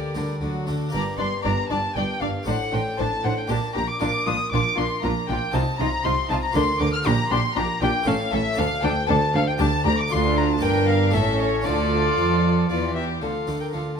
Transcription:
Already playing: D3 A#3 G4 D5
0.15 D2 D3 G3 D4 G4 A#4
0.41 D2 D3 F#3 F#4 D5
0.66 D2 D3 A3 D4 F#4 A4
0.89 A#3 D4 G4
0.93 G1 G2 D4 D5 A#5
1.18 G1 G2 D4 D5 C6
1.44 G1 G2 D4 D5 A#5
1.69 G1 G2 D4 D5 A5
1.96 G1 G2 D4 D5 G5
2.21 G1 G2 D4 D5 F5
2.43 A3 D4 C5 F#5
2.47 A1 A2 C5 F#5
2.73 A1 A2 D4 C5 G5
2.98 A1 A2 D4 C5 A5
3.24 A1 A2 D4 C5 F#5
3.37 G5
3.47 A#1 A#2 D4 G4 A#4 A5
3.74 A#1 A#2 D4 G4 A#5
3.88 D6
3.99 A#1 A#2 D4 F4 A#4 D6
4.25 A#1 A#2 D4 F4 D#6
4.51 A#1 A#2 D4 F4 D6
4.77 A#1 A#2 D4 F4 C6
5.02 A#1 A#2 D4 F4 A#5
5.28 A#1 A#2 D4 F4 G5
5.52 C2 C3 D#4 F4 D#5 A5
5.78 C2 C3 D#4 F4 A#5
6.03 C2 C3 D#4 F4 C6
6.29 C2 C3 D#4 F4 A5
6.42 A#5
6.51 D3 A#3 D4 F4 A#4 D5 C6
6.56 D2 D3
6.79 D2 D3 D4 A#4 D6
6.93 F6
7.03 A#1 A#2 D4 G4 D5 A#5
7.30 A#1 A#2 D4 G4 C6
7.55 A#1 A#2 D4 G4 A#5
7.81 A#1 A#2 D4 G4 G5
8.02 A3 E4 C#5
8.06 A1 A2 C#4 A4 F5
8.32 A1 A2 C#4 A4 E5
8.52 A3 D4 D5
8.57 D2 D4 A4 F5
8.83 D2 D4 A4 G5
9.08 D2 D4 A4 A5
9.34 D2 D4 A4 F5
9.47 G5
9.58 D2 D4 G4 D5 A5
9.85 D2 D4 G4 A#5
9.98 D6
10.07 D2 D4 F4 D5 C6
10.11 D2 D4 C6
10.37 A#5
10.50 A5
10.58 A#3 D4 D5
10.62 G1 G2 D4 A#4 G5
10.87 F5
11.10 A1 A2 A3 C#4 A4 E5
11.15 A2
11.39 C#5
11.61 D3 A3 F4 A4 D5
11.66 D2 D3 A4
12.17 F2 F3
12.69 E2 E3 F4 D5
12.95 G4 E5
13.21 D2 D3 F4 A4 F5
13.46 D2 D3 A3 D4 F4 A4
13.60 A#4 G5
13.71 D2 D3 F4 A4 F5

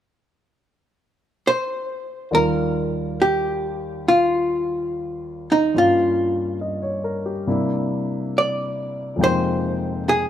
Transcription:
1.47 C5
2.31 D#2 D#3 G3 F4 A#4 D5
3.22 G4
4.08 F4
5.52 D#4
5.74 G2 G3 A#3 C#4 F4
6.61 D#5
6.82 C#5
7.04 A#4
7.26 G4
7.47 C3 G3 A#3 D4 E4
8.38 D5
9.16 F2 C3 G#3 A#3
9.21 D#4 C5 G5
10.09 G#4

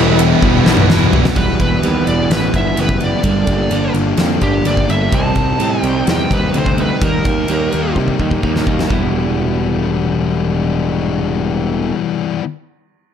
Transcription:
Already playing: E1 E2 B2 E3 G3 B3 E4 G4 B4 D#5 E5 B5
0.18 G3 B3 E4, ride
0.42 E1, kick
0.65 B1 E2 B2 E3 G3 B3 E4, snare
0.77 mid tom
0.88 E1 E2 B2 E3 G3 B3 E4, snare
1.13 E1 G3 B3 E4, floor tom
1.25 snare
1.35 E1 E3 G3 B3 E4 B4, kick, crash
1.59 E1 G3 B3 E4 B4, kick, ride
1.81 D#2 E3 G3 B3 E4, ride
2.06 E1 G3 B3 E4 D5, ride
2.30 A1 E3 G3 B3 E4 B4, snare, ride
2.53 G1 G3 B3 E4 E5, kick, ride
2.76 F#1 E3 G3 B3 E4, ride
2.81 B4
2.89 kick
3.00 G3 B3 E4 D5, ride
3.23 G1 G2 D3 G3 A#3 D4, kick, ride
3.47 G1 G3 A#3 D4, kick, ride
3.70 G1 G2 D3 G3, ride
3.74 A#3 D4
3.94 G1 G3 A#3 D4, ride
4.17 F2 G2 D3 G3 A#3 D4, snare, ride
4.41 G1 G3 A#3 D4 G4, kick, ride
4.65 G1 D3 G3 A#3 D4 D5, ride
4.77 kick
4.89 G1 G3 A#3 D4 E5, ride
5.11 C2 C3 G3 C4 D#4 A5, kick, ride
5.35 C2 G3 C4 D#4, kick, ride
5.59 A2 C3 G3 C4 D#4, ride
5.81 C2 C4 D#4 G5, ride
5.86 G3
6.06 E2 C3 G3 C4 D#4, snare, ride
6.11 G5
6.29 D#2 G3 C4 D#4, kick, ride
6.34 B4
6.54 D2 C3 G3 C4 D#4, ride
6.58 C5
6.66 kick
6.78 C4 D#4 B4, ride
6.82 G3
7.01 D#2 D#3 G3 A#3 D#4, kick, ride
7.05 A#4
7.25 D#2 G3 A#3 D#4, kick, ride
7.48 D#2 D#3 G3 A#3, ride
7.53 D#4
7.72 D#2 G3 A#3 D#4, ride
7.96 C3 D#3 G3 A#3 D#4, kick
8.08 kick
8.18 D#2 G3 A#3 D#4, kick
8.31 kick
8.43 D#2 D#3 G3 A#3 D#4, kick
8.56 snare
8.67 D#2 G3 A#3 D#4, kick
8.79 snare
8.90 E1 E3 G3 B3 E4, kick

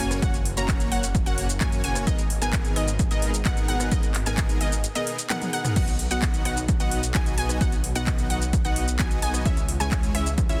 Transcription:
0.00 F#1 A#3 C#4 F#4 C#5 G#5
0.11 cross-stick, closed hi-hat, shaker
0.22 F#1 A#3 C#4 F#4 C#5 F#5, kick, closed hi-hat, shaker
0.34 closed hi-hat, shaker
0.45 open hi-hat
0.57 F#1 A#3 C#4 F#4 C#5 A#5, closed hi-hat, shaker
0.68 kick, clap, closed hi-hat, shaker
0.80 closed hi-hat, shaker
0.92 F#1 A#3 C#4 F#4 C#5 F#5, open hi-hat
1.03 closed hi-hat, shaker
1.15 kick, closed hi-hat, shaker
1.26 F#1 A#3 C#4 F#4 C#5 F#5, closed hi-hat, shaker
1.38 open hi-hat
1.49 closed hi-hat, shaker
1.61 A#3 C#4 F#4 C#5 G#5, kick, clap, closed hi-hat, shaker
1.72 closed hi-hat, shaker
1.84 F#1 A#3 C#4 F#4 C#5 G#5, open hi-hat
1.95 cross-stick, closed hi-hat, shaker
2.07 B3 D#4 G#4 A#4 D#5, kick, closed hi-hat, shaker
2.19 closed hi-hat, shaker
2.30 open hi-hat
2.42 G#1 B3 D#4 G#4 A#4 G#5, closed hi-hat, shaker
2.53 kick, clap, closed hi-hat, shaker
2.65 closed hi-hat, shaker
2.76 G#1 B3 D#4 G#4 A#4 D#5, cross-stick, open hi-hat
2.88 closed hi-hat, shaker
2.99 kick, closed hi-hat, shaker
3.11 G#1 B3 D#4 G#4 A#4 D#5, closed hi-hat, shaker
3.22 open hi-hat
3.34 closed hi-hat, shaker
3.45 B3 D#4 G#4 A#4 F#5, kick, clap, closed hi-hat, shaker
3.57 closed hi-hat, shaker
3.68 G#1 B3 D#4 G#4 A#4 F#5, open hi-hat
3.80 cross-stick, closed hi-hat, shaker
3.92 B3 D#4 G#4 A#4 D#5, kick, closed hi-hat, shaker
4.03 closed hi-hat, shaker
4.14 clap, open hi-hat
4.26 G#1 B3 D#4 G#4 A#4 G#5, closed hi-hat, shaker
4.37 kick, clap, closed hi-hat, shaker
4.49 closed hi-hat, shaker
4.61 G#1 B3 D#4 G#4 A#4 D#5, open hi-hat
4.72 closed hi-hat, shaker
4.84 closed hi-hat, shaker
4.95 B3 D#4 G#4 A#4 D#5, closed hi-hat, shaker
5.07 open hi-hat
5.18 closed hi-hat, shaker
5.30 B3 D#4 G#4 A#4 F#5, clap, closed hi-hat, high tom, shaker
5.42 closed hi-hat, high tom, shaker
5.53 B3 D#4 G#4 A#4 F#5, open hi-hat
5.65 cross-stick, closed hi-hat, mid tom, shaker
5.76 B1 B3 D#4 F#4 D#5 F#5, kick, closed hi-hat, crash, shaker
5.88 closed hi-hat, shaker
5.99 open hi-hat
6.11 B1 B3 D#4 F#4 D#5 F#5, closed hi-hat, shaker
6.22 kick, clap, closed hi-hat, shaker
6.34 closed hi-hat, shaker
6.45 B1 B3 D#4 F#4 D#5 F#5, cross-stick, open hi-hat
6.57 closed hi-hat, shaker
6.68 kick, closed hi-hat, shaker
6.80 B1 B3 D#4 F#4 D#5 F#5, closed hi-hat, shaker
6.91 open hi-hat
7.03 closed hi-hat, shaker
7.14 B1 B3 D#4 F#4 D#5 G#5, kick, clap, closed hi-hat, shaker
7.26 closed hi-hat, shaker
7.38 B1 B3 D#4 F#4 D#5 G#5, open hi-hat
7.49 cross-stick, closed hi-hat, shaker
7.61 B1 B3 D#4 F#4 D#5 F#5, kick, closed hi-hat, shaker
7.72 closed hi-hat, shaker
7.84 open hi-hat
7.95 B1 B3 D#4 F#4 D#5 F#5, closed hi-hat, shaker
8.07 kick, clap, closed hi-hat, shaker
8.18 closed hi-hat, shaker
8.30 B1 B3 D#4 F#4 D#5 F#5, open hi-hat
8.42 closed hi-hat, shaker
8.53 kick, closed hi-hat, shaker
8.65 B1 B3 D#4 F#4 D#5 F#5, closed hi-hat, shaker
8.76 open hi-hat
8.88 closed hi-hat, shaker
8.99 B3 D#4 F#4 D#5 G#5, kick, clap, closed hi-hat, shaker
9.11 closed hi-hat, shaker
9.22 B1 B3 D#4 F#4 D#5 G#5, open hi-hat
9.34 cross-stick, closed hi-hat, shaker
9.45 C#2 G#3 C#4 E4 C#5 E5, kick, closed hi-hat, shaker
9.57 closed hi-hat, shaker
9.69 open hi-hat
9.80 C#2 G#3 C#4 E4 C#5 G#5, closed hi-hat, shaker
9.91 kick, clap, closed hi-hat, shaker
10.03 closed hi-hat, shaker
10.15 C#2 G#3 C#4 E4 C#5 E5, cross-stick, open hi-hat
10.26 closed hi-hat, shaker
10.38 kick, closed hi-hat, shaker
10.49 C#2 G#3 C#4 E4 C#5 E5, closed hi-hat, shaker

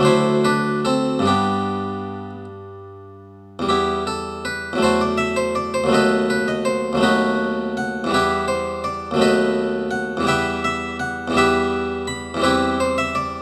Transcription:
Already playing: D2
0.00 F#3 A3 D4
0.05 E4 C5
0.44 D4 B4
0.85 C4 A4
1.19 G2 G3
1.25 B3 D4 G4
3.59 E2 G3
3.69 B3 E4 G4
4.07 A4
4.45 B4
4.73 E2 F#3
4.78 A3
4.82 F#4 A4 C5
5.01 D5
5.18 E5
5.36 C5
5.55 D5
5.74 C5
5.84 D#2 F#3
5.89 A3 B3
5.93 A4 B4 D#5
6.30 B4
6.48 D#5
6.65 C5
6.93 D#2 F#3
6.97 A3 B3
7.03 D#4 F#4 B4
7.77 F#5
8.04 E2 E3
8.09 G3 B3
8.14 E4 G4 B4
8.48 C5
8.84 D5
9.11 D#2 F#3
9.16 A3 B3
9.21 A4 B4 D#5
9.91 F#5
10.17 E2 E3
10.23 G3 B3
10.27 B4 E5 G5
10.64 E5
11.00 F#5
11.28 E2 E3
11.32 G3 B3
11.37 G4 B4 E5
12.07 B5
12.34 E2 E3
12.40 G3 C4 B4
12.44 E4 G4
12.80 C5
12.98 E5
13.15 D5

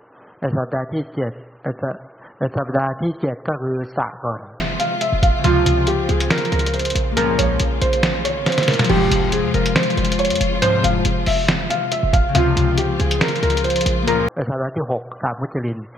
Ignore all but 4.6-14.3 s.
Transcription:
Already playing: F1 C3 F3 G#3 F4 E5
4.79 F5, closed hi-hat
5.01 E5, closed hi-hat
5.12 F1
5.23 F5, kick, closed hi-hat
5.34 G#1
5.38 C#3
5.44 C#2 C3 F3 C4 F4, closed hi-hat
5.49 F4
5.66 C#2, closed hi-hat
5.87 G4, closed hi-hat
6.09 C#2 G#4, closed hi-hat
6.20 closed hi-hat
6.30 A#4, snare, closed hi-hat
6.38 closed hi-hat
6.45 closed hi-hat
6.52 C#2 A#4, closed hi-hat
6.59 closed hi-hat
6.66 closed hi-hat
6.74 C5, closed hi-hat
6.79 closed hi-hat
6.85 closed hi-hat
6.90 closed hi-hat
6.95 A#1, closed hi-hat
7.12 A#3
7.17 C#2 A#2 C#3 F3 A#3 F4 G#4 A#4, closed hi-hat
7.22 C#4
7.38 A#1 C#5, closed hi-hat
7.60 A#1, closed hi-hat
7.81 A#1 C5, closed hi-hat
7.93 closed hi-hat
8.03 snare, closed hi-hat
8.25 C2 C#5, closed hi-hat
8.36 A#1
8.46 C5, snare, closed hi-hat
8.52 closed hi-hat
8.58 snare, closed hi-hat
8.63 closed hi-hat
8.68 A#4, snare, closed hi-hat, open hi-hat
8.74 closed hi-hat
8.79 snare, closed hi-hat
8.84 F3, closed hi-hat
8.89 F1 C2 G#2 C3 F3 G4, crash
8.95 G#3
9.11 F1, closed hi-hat
9.32 G#4, closed hi-hat
9.44 F2
9.54 F1 A#4, closed hi-hat
9.66 closed hi-hat
9.76 C5, snare, closed hi-hat
9.83 closed hi-hat
9.90 closed hi-hat
9.97 F1 C5, closed hi-hat
10.05 closed hi-hat
10.12 closed hi-hat
10.19 C#5, closed hi-hat
10.25 closed hi-hat
10.30 F2, closed hi-hat
10.35 closed hi-hat
10.41 F1, closed hi-hat
10.62 C2 G#2 F3 C5, closed hi-hat
10.84 F1 F5, closed hi-hat
11.05 F1, closed hi-hat
11.26 F1 E5, open hi-hat
11.48 snare, closed hi-hat
11.70 F5, closed hi-hat
11.92 E5, closed hi-hat
12.03 F1
12.13 F5, kick, closed hi-hat
12.25 G#1
12.29 C#3
12.34 C#2 C3 F3 G#3 C4 F4, closed hi-hat
12.40 F4
12.56 C#2, closed hi-hat
12.78 G4, closed hi-hat
13.00 C#2 G#4, closed hi-hat
13.11 closed hi-hat
13.21 A#4, snare, closed hi-hat
13.28 closed hi-hat
13.36 closed hi-hat
13.43 C#2 A#4, closed hi-hat
13.50 closed hi-hat
13.57 closed hi-hat
13.64 C5, closed hi-hat
13.70 closed hi-hat
13.76 closed hi-hat
13.81 closed hi-hat
13.86 A#1, closed hi-hat
14.02 A#3
14.07 C#2 A#2 F3 A#3 G#4 A#4, closed hi-hat
14.13 C#4

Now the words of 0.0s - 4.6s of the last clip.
สัปดาห์ที่เจ็ดสัปดาห์ที่เจ็ดก็คือสะก่อน